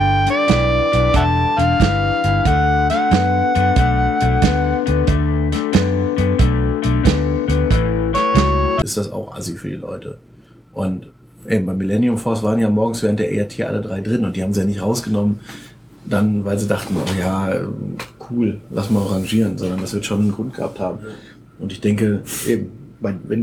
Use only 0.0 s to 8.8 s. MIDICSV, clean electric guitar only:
0, 0, Header, 1, 2, 480
1, 0, Start_track
1, 0, Key_signature, 2, "major"
1, 0, Tempo, 655738
1, 1798, Time_signature, 4, 2, 24, 8
1, 6456, End_track
2, 0, Start_track
2, 0, Title_t, "Clean electric guitar"
2, 0, Program_c, 0, 27
2, 0, Note_on_c, 0, 43, 75
2, 0, Note_on_c, 0, 50, 82
2, 165, Note_off_c, 0, 50, 0
2, 166, Note_off_c, 0, 43, 0
2, 192, Note_on_c, 0, 43, 65
2, 200, Note_on_c, 0, 50, 71
2, 337, Note_off_c, 0, 43, 0
2, 340, Note_off_c, 0, 50, 0
2, 345, Note_on_c, 0, 43, 78
2, 349, Note_on_c, 0, 52, 92
2, 641, Note_off_c, 0, 43, 0
2, 643, Note_off_c, 0, 52, 0
2, 675, Note_on_c, 0, 43, 70
2, 676, Note_on_c, 0, 52, 82
2, 818, Note_off_c, 0, 43, 0
2, 819, Note_off_c, 0, 52, 0
2, 827, Note_on_c, 0, 43, 77
2, 835, Note_on_c, 0, 50, 82
2, 1122, Note_off_c, 0, 43, 0
2, 1126, Note_off_c, 0, 50, 0
2, 1157, Note_on_c, 0, 43, 64
2, 1162, Note_on_c, 0, 50, 80
2, 1300, Note_off_c, 0, 43, 0
2, 1303, Note_off_c, 0, 50, 0
2, 1318, Note_on_c, 0, 43, 71
2, 1322, Note_on_c, 0, 52, 93
2, 1608, Note_off_c, 0, 43, 0
2, 1611, Note_off_c, 0, 52, 0
2, 1640, Note_on_c, 0, 43, 69
2, 1645, Note_on_c, 0, 52, 73
2, 1782, Note_off_c, 0, 43, 0
2, 1785, Note_off_c, 0, 52, 0
2, 1807, Note_on_c, 0, 50, 76
2, 1811, Note_on_c, 0, 57, 82
2, 2093, Note_off_c, 0, 50, 0
2, 2095, Note_off_c, 0, 57, 0
2, 2129, Note_on_c, 0, 57, 74
2, 2130, Note_on_c, 0, 50, 63
2, 2267, Note_off_c, 0, 50, 0
2, 2267, Note_off_c, 0, 57, 0
2, 2277, Note_on_c, 0, 50, 75
2, 2283, Note_on_c, 0, 59, 81
2, 2569, Note_off_c, 0, 50, 0
2, 2572, Note_off_c, 0, 59, 0
2, 2598, Note_on_c, 0, 50, 68
2, 2598, Note_on_c, 0, 59, 77
2, 2741, Note_off_c, 0, 59, 0
2, 2742, Note_off_c, 0, 50, 0
2, 2764, Note_on_c, 0, 50, 76
2, 2768, Note_on_c, 0, 57, 82
2, 3052, Note_off_c, 0, 50, 0
2, 3054, Note_off_c, 0, 57, 0
2, 3084, Note_on_c, 0, 50, 74
2, 3089, Note_on_c, 0, 57, 75
2, 3225, Note_off_c, 0, 50, 0
2, 3228, Note_off_c, 0, 57, 0
2, 3243, Note_on_c, 0, 50, 70
2, 3249, Note_on_c, 0, 59, 85
2, 3532, Note_off_c, 0, 50, 0
2, 3535, Note_off_c, 0, 59, 0
2, 3555, Note_on_c, 0, 50, 63
2, 3557, Note_on_c, 0, 59, 71
2, 3701, Note_off_c, 0, 50, 0
2, 3701, Note_off_c, 0, 59, 0
2, 3711, Note_on_c, 0, 50, 69
2, 3716, Note_on_c, 0, 57, 85
2, 4005, Note_off_c, 0, 50, 0
2, 4008, Note_off_c, 0, 57, 0
2, 4043, Note_on_c, 0, 50, 66
2, 4043, Note_on_c, 0, 57, 69
2, 4182, Note_off_c, 0, 50, 0
2, 4184, Note_off_c, 0, 57, 0
2, 4191, Note_on_c, 0, 50, 79
2, 4195, Note_on_c, 0, 59, 83
2, 4485, Note_off_c, 0, 50, 0
2, 4487, Note_off_c, 0, 59, 0
2, 4513, Note_on_c, 0, 50, 69
2, 4521, Note_on_c, 0, 59, 83
2, 4659, Note_off_c, 0, 50, 0
2, 4663, Note_off_c, 0, 59, 0
2, 4674, Note_on_c, 0, 50, 80
2, 4677, Note_on_c, 0, 57, 93
2, 4967, Note_off_c, 0, 50, 0
2, 4968, Note_off_c, 0, 57, 0
2, 4994, Note_on_c, 0, 50, 77
2, 4996, Note_on_c, 0, 57, 77
2, 5139, Note_off_c, 0, 50, 0
2, 5140, Note_off_c, 0, 57, 0
2, 5149, Note_on_c, 0, 50, 79
2, 5154, Note_on_c, 0, 59, 77
2, 5444, Note_off_c, 0, 50, 0
2, 5446, Note_off_c, 0, 59, 0
2, 5473, Note_on_c, 0, 50, 66
2, 5477, Note_on_c, 0, 59, 68
2, 5618, Note_off_c, 0, 50, 0
2, 5620, Note_off_c, 0, 59, 0
2, 5639, Note_on_c, 0, 45, 82
2, 5642, Note_on_c, 0, 52, 87
2, 5928, Note_off_c, 0, 45, 0
2, 5929, Note_off_c, 0, 52, 0
2, 5952, Note_on_c, 0, 45, 62
2, 5956, Note_on_c, 0, 52, 61
2, 6097, Note_off_c, 0, 45, 0
2, 6099, Note_off_c, 0, 52, 0
2, 6105, Note_on_c, 0, 45, 76
2, 6114, Note_on_c, 0, 54, 86
2, 6400, Note_off_c, 0, 45, 0
2, 6404, Note_off_c, 0, 54, 0
2, 6427, Note_on_c, 0, 45, 72
2, 6430, Note_on_c, 0, 54, 84
2, 6456, Note_off_c, 0, 45, 0
2, 6456, Note_off_c, 0, 54, 0
2, 6456, End_track
0, 0, End_of_file